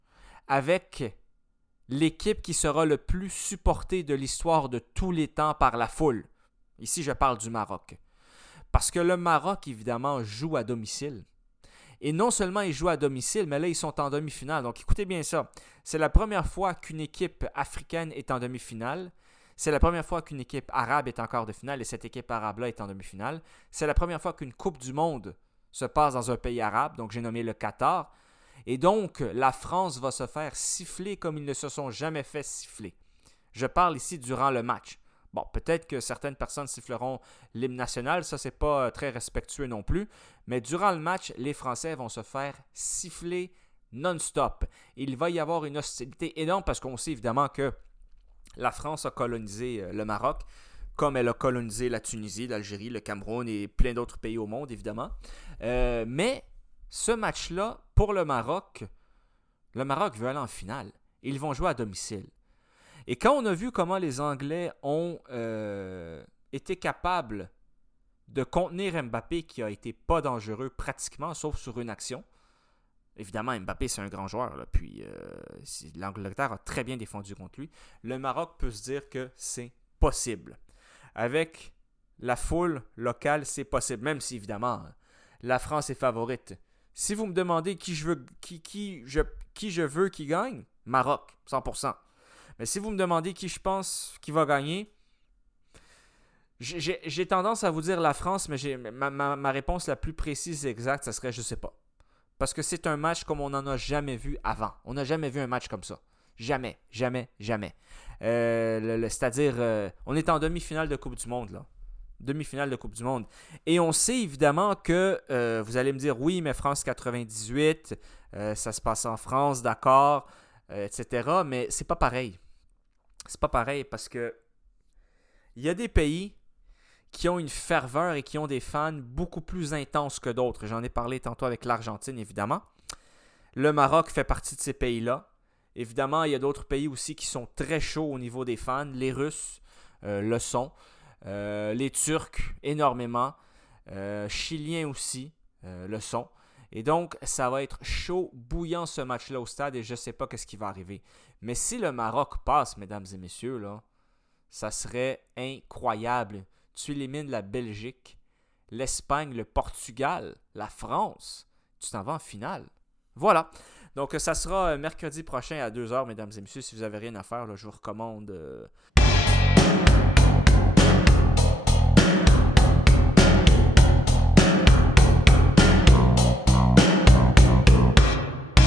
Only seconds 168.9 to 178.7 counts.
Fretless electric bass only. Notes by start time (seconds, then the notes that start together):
168.97 F#1
169.27 F#1
169.87 F#1
170.17 F#1
170.47 F#1
170.77 F#1
171.07 E1
171.67 E1
172.27 E1
172.57 E1
172.87 E1
173.17 E1
173.47 E1
173.77 E1
174.07 E1
174.67 E1
174.97 E1
175.27 E1
175.57 E1
175.87 B1
176.47 B1
177.07 B1
177.37 B1
177.67 B1
178.57 B1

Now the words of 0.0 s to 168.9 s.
avec l'équipe qui sera le plus supportée de l'histoire de tous les temps par la foule. Ici, je parle du Maroc. Parce que le Maroc, évidemment, joue à domicile. Et non seulement ils jouent à domicile, mais là, ils sont en demi-finale. Donc écoutez bien ça. C'est la première fois qu'une équipe africaine est en demi-finale. C'est la première fois qu'une équipe arabe est en quart de finale et cette équipe arabe-là est en demi-finale. C'est la première fois qu'une Coupe du Monde se passe dans un pays arabe, donc j'ai nommé le Qatar. Et donc, la France va se faire siffler comme ils ne se sont jamais fait siffler. Je parle ici durant le match. Bon, peut-être que certaines personnes siffleront l'hymne national, ça c'est pas euh, très respectueux non plus, mais durant le match, les Français vont se faire siffler non-stop. Il va y avoir une hostilité énorme parce qu'on sait évidemment que la France a colonisé euh, le Maroc, comme elle a colonisé la Tunisie, l'Algérie, le Cameroun et plein d'autres pays au monde, évidemment. Euh, mais ce match-là, pour le Maroc, le Maroc veut aller en finale. Ils vont jouer à domicile. Et quand on a vu comment les Anglais ont euh, été capables de contenir Mbappé, qui a été pas dangereux pratiquement, sauf sur une action, Évidemment, Mbappé, c'est un grand joueur. puis euh, l'Angleterre a très bien défendu contre lui. Le Maroc peut se dire que c'est possible. Avec la foule locale, c'est possible. Même si, évidemment, la France est favorite. Si vous me demandez qui je veux, qui, gagne, Maroc, 100%. Mais si vous me demandez qui je pense qui va gagner, j'ai tendance à vous dire la France, mais ma, réponse la plus précise et exacte, ça serait je sais pas. Parce que c'est un match comme on n'en a jamais vu avant. On n'a jamais vu un match comme ça. Jamais, jamais, jamais. Euh, c'est-à-dire, euh, on est en demi-finale de Coupe du Monde, là. Demi-finale de Coupe du Monde. Et on sait évidemment que, euh, vous allez me dire, oui, mais France 98, ça se passe en France, d'accord, etc. Mais c'est pas pareil. C'est pas pareil parce que il y a des pays qui ont une ferveur et qui ont des fans beaucoup plus intenses que d'autres. J'en ai parlé tantôt avec l'Argentine, évidemment. Le Maroc fait partie de ces pays-là. Évidemment, il y a d'autres pays aussi qui sont très chauds au niveau des fans. Les Russes euh, le sont. Euh, les Turcs, énormément. Euh, Chiliens aussi le sont. Et donc, ça va être chaud, bouillant ce match-là au stade et je ne sais pas ce qui va arriver. Mais si le Maroc passe, mesdames et messieurs, là, ça serait incroyable tu élimines la Belgique, l'Espagne, le Portugal, la France, tu t'en vas en finale. Voilà. Donc, ça sera euh, mercredi prochain à 2h, mesdames et messieurs. Si vous n'avez rien à faire, je vous recommande euh,